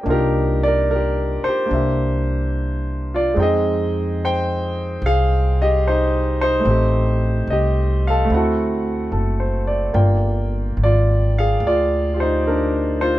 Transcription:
Already playing: D#5 G5
0.03 C2 A#3 D4 D#4
0.08 F4 G4 A#4
0.63 D5
0.68 A#4
0.91 A#4
0.95 G4
1.44 C5
1.49 G4
1.66 A#3 D4
1.71 C2 E5
1.76 G4
3.14 F4 D5
3.34 F2 G#3 C4 D#4
3.40 G#4 D#5 G5
4.25 C5 G5
5.02 C2
5.06 G#4 F5
5.62 G4 D#5
5.87 D#4 C5
6.41 D#4 C5
6.59 A3 C4
6.65 A1 D#4
6.70 G4
7.47 C2 D#5
7.53 G4
8.07 A4 F5
8.25 A3 C4
8.30 D2 E4
8.34 F#4 A4 F#5
9.12 F#1 A4
9.40 C5
9.67 D5
9.94 G1 A#3 F4 D5 G5
10.77 G#1
10.84 F4 D5
11.38 G#4 F5
11.60 D2
11.67 F4 D5
12.14 F4 G4
12.20 D#4 C5
12.47 D4 A#4
13.01 F4 C5

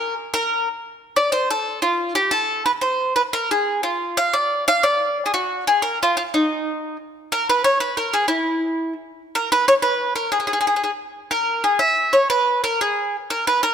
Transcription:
Already playing: A#4
0.34 A#4
1.16 D5
1.32 C5
1.51 A4
1.82 F4
2.15 G4
2.31 A4
2.66 B4
2.81 C5
3.16 B4
3.33 A#4
3.51 G#4
3.83 F4
4.17 F5
4.33 D5
4.68 F5
4.83 D5
5.26 G#4
5.34 F#4
5.67 G#4
5.82 A#4
6.03 F4
6.17 F4
6.34 D#4
7.32 A#4
7.49 B4
7.64 C#5
7.80 B4
7.97 A#4
8.14 G#4
8.28 E4
9.35 A#4
9.52 B4
9.68 C#5
9.82 B4
10.16 A#4
10.32 G#4
10.40 G#4
10.47 G#4
10.53 G#4
10.61 G#4
10.67 G#4
10.76 G#4
10.84 G#4
11.31 A#4
11.64 G#4
11.79 E5
12.13 C#5
12.30 B4
12.64 A#4
12.81 G#4
13.30 A#4
13.47 B4
13.63 A#4

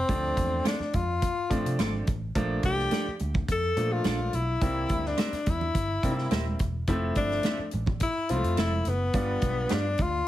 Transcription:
Already playing: C4
0.09 D2 F3 A3 C4 D4, kick, closed hi-hat, muted conga
0.37 E2, kick, closed hi-hat, muted conga
0.65 C4 D4 F4 A4 D5, snare, closed hi-hat, high conga
0.80 muted picked electric bass stroke, snare
0.93 F2 F4, kick, closed hi-hat, muted conga
1.22 kick, closed hi-hat
1.50 A2 F3 A3 C4 D4, kick, closed hi-hat, muted conga
1.65 C3, closed hi-hat
1.79 G#1 C4 F4 A4 D5, snare, closed hi-hat, high conga
1.93 high conga
2.07 A1, kick, closed hi-hat
2.35 A#1 F3 A3 A#3 D4, kick, closed hi-hat, muted conga
2.63 C2 G4, kick, closed hi-hat, muted conga
2.79 snare
2.91 D4 F4 A4 D5, snare, closed hi-hat, high conga
3.08 muted picked electric bass stroke
3.19 D2, closed hi-hat, muted conga
3.34 kick, low conga
3.48 F2 A4, kick, closed hi-hat
3.77 A#2 F3 A3 A#3 D4, closed hi-hat, muted conga
3.93 F4
4.04 A#1 D4 F4 A4 D5, snare, closed hi-hat, high conga
4.19 high conga
4.33 B1 E4, closed hi-hat
4.61 C2 G3 A#3 C4 E4, kick, closed hi-hat, muted conga
4.89 D2, kick, closed hi-hat, muted conga
5.05 D4, snare
5.17 C4 G4 A#4 E5, snare, closed hi-hat, high conga
5.33 muted picked electric bass stroke, snare, closed hi-hat
5.46 E2 E4, kick, closed hi-hat, muted conga
5.61 low conga
5.74 G1, kick, closed hi-hat
6.03 C3 G3 A#3 C4 D4, kick, closed hi-hat
6.11 E4
6.18 snare
6.31 D#1 C4 G4 A#4 E5, snare, closed hi-hat, high conga
6.48 high conga
6.59 E1, kick, closed hi-hat
6.87 F1 F3 A3 C4 E4, kick, closed hi-hat, muted conga
7.15 G1 D4, kick, closed hi-hat, muted conga
7.31 snare
7.43 C4 F4 A4 E5, snare, closed hi-hat, high conga
7.59 muted picked electric bass stroke
7.71 A1, closed hi-hat, muted conga
7.86 kick, low conga
8.00 E4, kick, closed hi-hat
8.29 C2 F3 G3 C4 E4 F4, closed hi-hat
8.36 A3
8.44 F2, closed hi-hat
8.57 F1 C4 E4 F4 A4 E5, snare, closed hi-hat, high conga
8.72 high conga
8.85 F#1, closed hi-hat
8.89 B3
9.13 G1 G3 B3 D4 F4, kick, closed hi-hat, muted conga
9.41 B1, kick, closed hi-hat, muted conga
9.69 G2 D4 G4 B4 F5, snare, closed hi-hat, high conga
9.74 D4
9.98 D2, kick, closed hi-hat, muted conga
10.02 F4

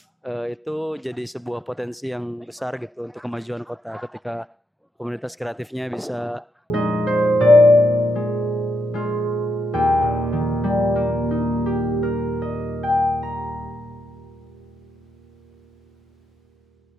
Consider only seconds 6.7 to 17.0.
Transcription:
Already playing: A#2 F3 F4 F5
6.73 G#3 D#4 D#5
7.07 C5
7.40 A#2 D5
8.15 G#3
8.94 G#3 F4
9.73 D#2 G5
10.02 A#2
10.33 D#3
10.64 G3
10.96 A#3
11.31 D#4
11.66 G4
12.03 A#4
12.42 D#5
12.83 G5
13.23 A#5

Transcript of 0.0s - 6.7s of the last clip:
eh, itu jadi sebuah potensi yang besar gitu untuk kemajuan kota. Ketika komunitas kreatifnya bisa